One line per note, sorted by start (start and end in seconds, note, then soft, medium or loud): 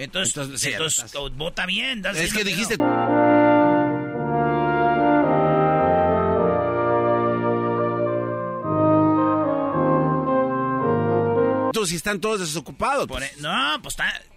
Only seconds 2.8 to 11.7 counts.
2.80 3.62 A#1 soft
2.80 3.09 C4 medium
2.80 3.07 F4 soft
2.80 3.05 A#4 medium
2.80 3.05 F5 soft
3.07 3.88 D4 medium
3.07 3.86 F4 soft
3.07 3.86 A#4 medium
3.07 3.86 F5 soft
3.61 3.96 C2 soft
4.14 5.20 D2 medium
4.14 4.92 A#3 medium
4.14 5.24 F4 medium
4.14 5.20 A#4 medium
4.14 5.25 F5 medium
4.97 5.26 D4 medium
5.23 5.81 D#2 soft
5.23 6.08 C4 medium
5.23 5.79 G4 soft
5.23 5.79 A#4 soft
5.23 5.79 D#5 soft
5.79 6.36 F2 soft
5.79 6.38 G4 soft
5.79 6.36 A4 soft
5.79 6.38 D#5 soft
6.08 6.39 A3 medium
6.36 8.31 A#1 soft
6.36 8.07 A#3 medium
6.36 8.35 F4 soft
6.36 6.88 A#4 soft
6.36 8.35 D5 soft
6.95 7.80 A#4 medium
7.79 8.08 D5 soft
8.07 8.63 C5 soft
8.63 9.09 G#1 soft
8.63 8.92 C3 soft
8.63 9.47 D#4 medium
8.63 9.46 D#5 medium
8.90 9.74 D#3 medium
9.17 9.33 C5 soft
9.45 9.73 C#4 medium
9.45 9.74 C#5 soft
9.72 10.18 D#2 soft
9.72 9.99 F3 medium
9.72 10.26 C4 medium
9.72 10.26 C5 medium
10.00 10.12 D#3 soft
10.26 10.80 C3 soft
10.26 10.80 C4 medium
10.26 10.42 C5 soft
10.26 10.82 C5 medium
10.81 11.27 G#1 medium
10.81 10.93 C#3 soft
10.81 11.35 A#3 medium
10.81 11.35 A#4 medium
11.08 11.21 F3 medium
11.36 11.71 D#3 medium
11.36 11.71 C4 medium
11.36 11.52 A#4 soft
11.36 11.71 C5 medium